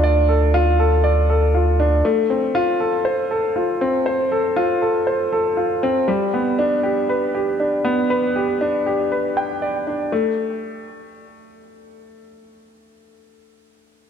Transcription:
X:1
M:4/4
L:1/8
Q:1/4=119
K:Gmix
V:1 name="Grand piano"
d A F A d A F D | A, C F A c A F C | c A F A c A F C | G, B, D G B G D B, |
B G D G B g d D | A, z6 z | z8 |]
V:2 name="Analog synth bass" clef=bass
D,,8 | z8 | z8 | z8 |
z8 | z8 | z8 |]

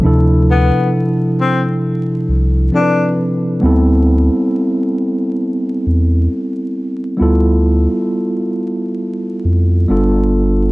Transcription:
X:1
M:4/4
L:1/16
Q:"Swing 16ths" 1/4=67
K:Ddor
V:1 name="Tine electric piano"
[C,F,DEA]12 [F,CDEAB]4 | [G,B,CEA]16 | [G,B,EFA]12 [G,B,DFA]4 |]
V:2 name="Tenor saxophone"
z2 B,2 z2 C z4 z D2 z2 | z16 | z16 |]
V:3 name="Sub bass" clef=bass
D,,3 z6 z C,,2 z4 | D,,3 z6 z E,,2 z4 | D,,3 z6 z F,,2 G,,,4 |]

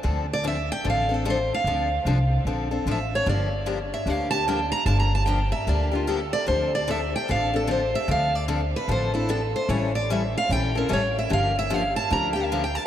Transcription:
X:1
M:4/4
L:1/16
Q:"Swing" 1/4=149
K:Dm
V:1 name="Steel-string acoustic guitar"
z2 d2 e2 g2 f2 A2 c2 f2- | f8 z4 e2 ^c2 | d6 e2 f2 a2 g2 b2 | (3a2 b2 a2 g2 e2 d2 F2 A2 d2 |
c2 d2 e2 g2 f2 A2 c2 e2 | f2 d2 z2 =B2 c2 E2 A2 c2 | ^c2 d2 e2 f2 g2 B2 c2 e2 | f2 e2 f2 a2 b2 g e f g a z |]
V:2 name="Steel-string acoustic guitar"
[D,F,CDA]2 z2 [D,F,CDA]2 z2 [D,F,CDA]2 [CDA]2 [D,F,CDA]2 z2 | [D,F,CDA]2 z2 [D,F,CDA]2 z2 [D,F,CDA]2 [CDA]2 [D,F,CDA]2 z2 | [D,F,B,DG]2 z2 [D,F,B,DG]2 z2 [D,F,B,DG]2 [B,DG]2 [D,F,B,DG]2 z2 | [D,F,B,DG]2 z2 [D,F,B,DG]2 z2 [D,F,B,DG]2 [B,DG]2 [D,F,B,DG]2 z2 |
[D,F,CDA]2 z2 [D,F,CDA]2 z2 [D,F,CDA]2 [CDA]2 [D,F,CDA]2 z2 | [D,F,CDA]2 z2 [D,F,CDA]2 z2 [D,F,CDA]2 [CDA]2 [D,F,CDA]2 z2 | [E,G,^CEA]2 z2 [E,G,CEA]2 z2 [E,G,CEA]2 [CEA]2 [E,G,CEA]2 z2 | [D,F,B,DG]2 z2 [D,F,B,DG]2 z2 [D,F,B,DG]2 [B,DG]2 [D,F,B,DG]2 z2 |]
V:3 name="Upright bass" clef=bass
D,,8 A,,,8 | D,,4 C,,4 B,,,4 A,,,4 | G,,,8 D,,8 | G,,,8 D,,8 |
D,,8 A,,,8 | D,,8 A,,,8 | A,,,8 B,,,4 A,,,4 | G,,,8 D,,8 |]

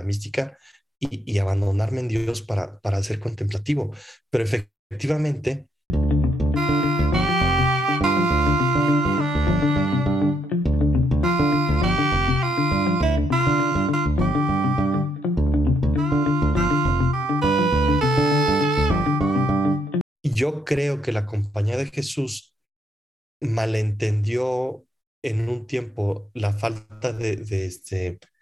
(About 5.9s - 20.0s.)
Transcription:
X:1
M:4/4
L:1/16
Q:"Swing 16ths" 1/4=102
K:Ddor
V:1 name="Tenor saxophone"
z4 F4 G6 F2- | F6 D8 z2 | z4 F4 G4 F4 | E2 F4 F2 G6 z2 |
z4 F4 F4 G2 B2- | B2 A6 G2 G4 z2 |]
V:2 name="Clean electric guitar" clef=bass
z D, C,2 D,2 D,2 F, F,2 C,2 D,2 F, | z D, C,2 D,2 D,2 F, D,2 C,2 D,2 F, | z D, C,2 F,2 D,2 F, D,2 C,2 D,2 F, | z D, C,2 D,2 D,2 F, D,2 C,2 D,2 F, |
z D, C,2 D,2 D,2 F, D,2 C,2 D,2 F, | z D, C,2 D,2 D,2 F, D,2 C,2 D,2 F, |]
V:3 name="Fingered electric bass" clef=bass
D,,3 D,, z D, z D,, G,,, z F,,,2 z2 G,,2 | D,,2 z D,2 G,, z D,, G,,, z G,,2 G,,2 z2 | D,,3 D,, z D, z D,, G,,, z F,,,2 z2 G,,2 | D,,2 z D,2 G,, z D,, G,,, z G,,2 G,,2 z2 |
D,,3 D,, z D, z D,, G,,, z F,,,2 z2 G,,2 | D,,2 z D,2 G,, z D,, G,,, z G,,2 G,,2 z2 |]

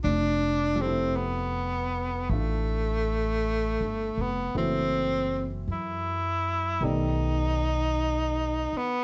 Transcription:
X:1
M:4/4
L:1/16
Q:"Swing" 1/4=53
K:Flyd
V:1 name="Tenor saxophone"
D2 C2 B,4 A,6 B,2 | C3 z E4 ^D6 B,2 |]
V:2 name="Upright piano"
z2 [C,F,G,A,E]6 [A,DF]8 | [E,^F,A,CE]8 [^D,G,A,B,=d]8 |]
V:3 name="Upright bass" clef=bass
F,,,8 A,,,4- (3A,,,2 G,,,2 F,,,2 | ^F,,,4 ^F,,4 B,,,6 z2 |]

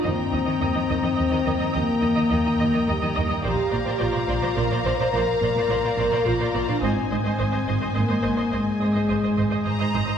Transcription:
X:1
M:3/4
L:1/16
Q:1/4=106
K:Bbmix
V:1 name="Violin section"
z12 | z12 | z12 | z12 |
z12 | z8 b4 |]
V:2 name="Violin section"
[gb]12- | [gb]12 | [fb]12- | [fb]12 |
a12- | a8- a2 z2 |]
V:3 name="Viola section"
e z e e e e e e e e e e | e z e e e e e e e e e e | [cd] z [cd] [cd] [cd] [cd] [cd] [cd] [cd] [cd] [cd] [cd] | [cd] z [cd] [cd] [cd] [cd] [cd] [cd] [cd] [cd] [cd] [cd] |
[ce] z [ce] [ce] [ce] [ce] [ce] [ce] [ce] [ce] [ce] [ce] | [ce] z [ce] [ce] [ce] [ce] [ce] [ce] [ce] [ce] [ce] [ce] |]
V:4 name="French horn section"
C12 | B,8 G,2 z2 | G4 F4 B2 c c | B8 F3 D |
C8 B,4 | A,8- A,2 z2 |]
V:5 name="Cello section" clef=bass
E, z E, E, E, E, E, E, E, E, E, E, | E, z E, E, E, E, E, E, E, E, E, E, | B,, z B,, B,, B,, B,, B,, B,, B,, B,, B,, B,, | B,, z B,, B,, B,, B,, B,, B,, B,, B,, B,, B,, |
A,, z A,, A,, A,, A,, A,, A,, A,, A,, A,, A,, | A,, z A,, A,, A,, A,, A,, A,, A,, A,, A,, A,, |]
V:6 name="Double bass section" clef=bass
E,, z E,, z E,, z E,, z E,, z E,, z | E,, z E,, z E,, z E,, z E,, z E,, z | B,,, z B,,, z B,,, z B,,, z B,,, z B,,, z | B,,, z B,,, z B,,, z B,,, z B,,, z B,,, z |
A,,, z A,,, z A,,, z A,,, z A,,, z A,,, z | A,,, z A,,, z A,,, z A,,, z A,,, z A,,, z |]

